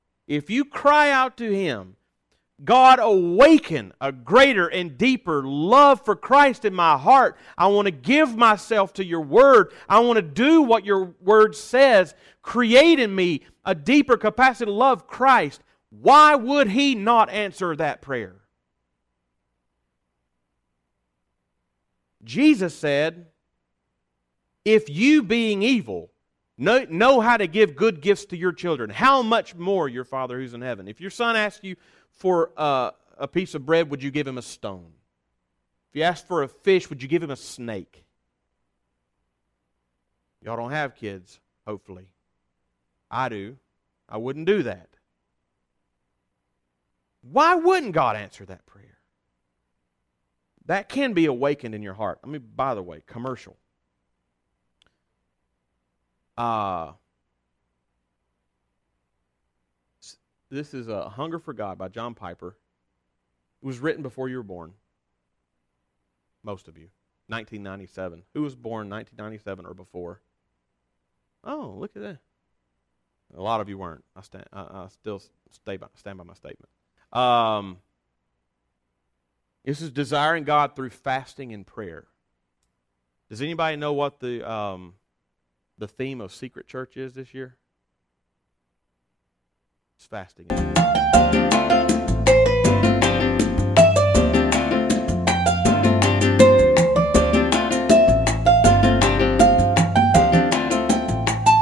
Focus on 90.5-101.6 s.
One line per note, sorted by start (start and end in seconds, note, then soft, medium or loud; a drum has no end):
90.50 90.76 F3 medium
90.50 90.76 C4 medium
90.50 90.76 D4 medium
90.50 90.75 G4 medium
90.57 91.10 D2 loud
90.57 high bongo soft
90.57 maracas soft
90.76 90.95 F5 medium
90.76 muted nylon-string guitar stroke medium
90.76 high bongo medium
90.76 high conga soft
90.76 low conga medium
90.76 maracas medium
90.95 91.13 G5 loud
90.95 high bongo soft
90.95 high conga soft
91.13 92.02 D2 medium
91.13 91.32 F3 medium
91.13 91.32 C4 medium
91.13 91.32 D4 medium
91.13 91.32 G4 medium
91.13 91.66 F5 medium
91.13 high bongo soft
91.13 low bongo medium
91.13 high conga medium
91.13 maracas medium
91.33 91.51 F3 medium
91.33 91.51 C4 medium
91.33 91.51 D4 medium
91.33 91.51 G4 medium
91.33 high conga medium
91.33 maracas soft
91.51 91.70 D3 medium
91.51 91.70 A3 medium
91.51 91.69 C4 medium
91.51 91.69 F4 medium
91.51 high bongo medium
91.51 high conga soft
91.51 maracas medium
91.70 92.25 A3 medium
91.70 92.26 C4 medium
91.70 92.26 F4 medium
91.70 91.81 F5 medium
91.70 high bongo soft
91.70 high conga soft
91.89 high bongo medium
91.89 high conga medium
91.89 maracas medium
92.08 92.61 A1 loud
92.08 high bongo soft
92.08 high conga soft
92.08 maracas soft
92.26 92.45 C5 medium
92.26 muted nylon-string guitar stroke medium
92.26 high bongo medium
92.26 high conga soft
92.26 maracas medium
92.46 92.81 B4 medium
92.46 high bongo soft
92.46 high conga soft
92.64 93.52 G1 medium
92.64 92.82 D3 medium
92.64 92.83 A3 medium
92.64 92.83 C4 medium
92.64 92.82 F4 medium
92.64 high bongo soft
92.64 low bongo medium
92.64 high conga medium
92.64 maracas medium
92.83 93.02 A3 medium
92.83 93.01 C4 medium
92.83 93.01 F4 medium
92.83 high conga medium
92.83 maracas soft
93.01 93.20 C3 medium
93.01 93.20 F3 medium
93.01 93.20 C4 medium
93.01 93.19 D4 medium
93.01 93.19 G4 medium
93.01 high bongo medium
93.01 high conga soft
93.01 maracas medium
93.20 93.77 F3 medium
93.20 93.77 C4 medium
93.20 93.77 D4 medium
93.20 93.76 G4 medium
93.20 high bongo soft
93.20 high conga soft
93.39 high bongo medium
93.39 high conga medium
93.39 maracas medium
93.58 94.11 G2 medium
93.58 high bongo soft
93.58 maracas soft
93.77 93.95 E5 loud
93.77 muted nylon-string guitar stroke medium
93.77 high bongo medium
93.77 high conga soft
93.77 low conga medium
93.77 maracas medium
93.96 94.31 D5 medium
93.96 high bongo soft
93.96 high conga soft
93.96 maracas medium
94.15 95.03 D2 medium
94.15 94.33 F3 medium
94.15 94.33 C4 medium
94.15 94.32 D4 medium
94.15 94.32 G4 medium
94.15 high bongo soft
94.15 low bongo medium
94.15 high conga medium
94.15 maracas medium
94.33 94.52 F3 medium
94.33 94.52 C4 medium
94.33 94.52 D4 medium
94.33 94.52 G4 medium
94.33 high conga medium
94.33 maracas soft
94.52 94.71 D3 medium
94.52 94.71 A3 medium
94.52 94.70 C4 medium
94.52 94.70 F4 medium
94.52 high bongo medium
94.52 high conga soft
94.52 maracas medium
94.71 95.26 A3 medium
94.71 95.27 C4 medium
94.71 95.27 F4 medium
94.71 high bongo soft
94.71 high conga soft
94.90 high bongo medium
94.90 high conga medium
94.90 maracas medium
95.08 95.61 F2 loud
95.08 high bongo soft
95.08 high conga soft
95.08 maracas soft
95.27 95.46 G5 loud
95.27 muted nylon-string guitar stroke medium
95.27 high bongo medium
95.27 high conga soft
95.27 maracas medium
95.46 95.81 F5 medium
95.46 high bongo soft
95.46 high conga soft
95.46 maracas medium
95.65 96.53 G2 medium
95.65 95.83 D3 medium
95.65 95.84 A3 medium
95.65 95.83 C4 medium
95.65 95.82 F4 medium
95.65 high bongo soft
95.65 low bongo medium
95.65 high conga medium
95.65 maracas medium
95.83 96.02 A3 medium
95.83 96.02 C4 medium
95.83 96.02 F4 medium
95.83 high conga medium
95.83 maracas soft
96.02 96.21 C3 medium
96.02 96.21 F3 medium
96.02 96.21 C4 medium
96.02 96.21 D4 medium
96.02 96.20 G4 medium
96.02 high bongo medium
96.02 high conga soft
96.02 maracas medium
96.21 96.77 F3 medium
96.21 96.77 C4 medium
96.21 96.77 D4 medium
96.21 96.77 G4 medium
96.21 high bongo soft
96.21 high conga soft
96.21 maracas medium
96.39 96.92 C5 medium
96.39 high bongo medium
96.39 high conga medium
96.39 maracas medium
96.58 97.11 D2 loud
96.58 high bongo soft
96.58 maracas soft
96.77 muted nylon-string guitar stroke medium
96.77 high bongo medium
96.77 high conga soft
96.77 low conga medium
96.77 maracas medium
96.96 97.14 D5 medium
96.96 high bongo soft
96.96 high conga soft
96.96 low conga medium
97.14 98.03 D2 medium
97.14 97.33 F3 medium
97.14 97.33 C4 medium
97.14 97.33 D4 medium
97.14 97.32 G4 medium
97.14 97.50 D5 medium
97.14 high bongo soft
97.14 low bongo medium
97.14 high conga medium
97.14 maracas medium
97.33 97.52 F3 medium
97.33 97.52 C4 medium
97.33 97.52 D4 medium
97.33 97.52 G4 medium
97.33 high conga medium
97.33 maracas soft
97.52 97.71 D3 medium
97.52 97.71 A3 medium
97.52 97.70 C4 medium
97.52 97.69 F4 medium
97.52 high bongo medium
97.52 high conga soft
97.52 maracas medium
97.70 98.26 A3 medium
97.70 98.27 C4 medium
97.70 98.28 F4 medium
97.70 high bongo soft
97.70 high conga soft
97.70 maracas medium
97.90 98.42 E5 medium
97.90 high bongo medium
97.90 high conga medium
97.90 maracas medium
98.08 98.61 A1 loud
98.08 high bongo soft
98.08 high conga soft
98.08 maracas soft
98.27 muted nylon-string guitar stroke medium
98.27 high bongo medium
98.27 high conga soft
98.27 maracas medium
98.45 98.63 F5 medium
98.45 high bongo soft
98.45 high conga soft
98.64 99.52 G1 medium
98.64 98.83 D3 medium
98.64 98.83 A3 medium
98.64 98.82 C4 medium
98.64 98.82 F4 medium
98.64 99.00 F5 medium
98.64 high bongo soft
98.64 low bongo medium
98.64 high conga medium
98.64 maracas medium
98.83 99.02 A3 medium
98.83 99.01 C4 medium
98.83 99.01 F4 medium
98.83 high conga medium
98.83 maracas soft
99.01 99.20 C3 medium
99.01 99.20 F3 medium
99.01 99.20 C4 medium
99.01 99.19 D4 medium
99.01 99.18 G4 medium
99.01 high bongo medium
99.01 high conga soft
99.01 maracas medium
99.19 99.76 F3 medium
99.19 99.76 C4 medium
99.19 99.76 D4 medium
99.19 99.75 G4 medium
99.19 high bongo soft
99.19 high conga soft
99.39 99.92 F5 medium
99.39 high bongo medium
99.39 high conga medium
99.39 maracas medium
99.58 100.11 G2 medium
99.58 high bongo soft
99.58 maracas soft
99.76 muted nylon-string guitar stroke medium
99.76 high bongo medium
99.76 high conga soft
99.76 low conga medium
99.76 maracas medium
99.96 100.14 G5 loud
99.96 high bongo soft
99.96 high conga medium
100.14 101.03 D2 medium
100.14 100.33 F3 medium
100.14 100.32 C4 medium
100.14 100.32 D4 medium
100.14 100.31 G4 medium
100.14 100.49 F5 medium
100.14 high bongo soft
100.14 low bongo medium
100.14 low conga medium
100.14 maracas medium
100.32 100.51 F3 medium
100.32 100.51 C4 medium
100.32 100.51 D4 medium
100.32 100.51 G4 medium
100.32 low conga loud
100.32 maracas soft
100.51 100.70 D3 medium
100.51 100.70 A3 medium
100.51 100.70 C4 medium
100.51 100.69 F4 medium
100.51 high bongo medium
100.51 high conga soft
100.51 maracas medium
100.70 101.26 A3 medium
100.70 101.27 C4 medium
100.70 101.27 F4 medium
100.70 high bongo soft
100.70 high conga soft
100.70 maracas medium
100.89 101.42 G5 medium
100.89 high bongo medium
100.89 high conga medium
100.89 maracas medium
101.08 101.61 A1 loud
101.08 high bongo soft
101.08 high conga soft
101.08 maracas soft
101.26 muted nylon-string guitar stroke medium
101.26 high bongo medium
101.26 high conga soft
101.26 maracas medium
101.46 101.61 A5 loud
101.46 high bongo soft
101.46 high conga soft
101.46 maracas medium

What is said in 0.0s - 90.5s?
If you cry out to him, God, awaken a greater and deeper love for Christ in my heart. I want to give myself to your word. I want to do what your word says. Create in me a deeper capacity to love Christ. Why would he not answer that prayer? Jesus said, if you, being evil, know, know how to give good gifts to your children, how much more your Father who's in heaven? If your son asks you for uh, a piece of bread, would you give him a stone? If you asked for a fish, would you give him a snake? Y'all don't have kids, hopefully. I do. I wouldn't do that. Why wouldn't God answer that prayer? That can be awakened in your heart. I mean, by the way, commercial. Uh, this is a Hunger for God by John Piper. It was written before you were born. Most of you. 1997. Who was born 1997 or before? Oh, look at that. A lot of you weren't. I, stand, I, I still stay by, stand by my statement. Um, this is desiring God through fasting and prayer. Does anybody know what the um, the theme of Secret Church is this year? It's fasting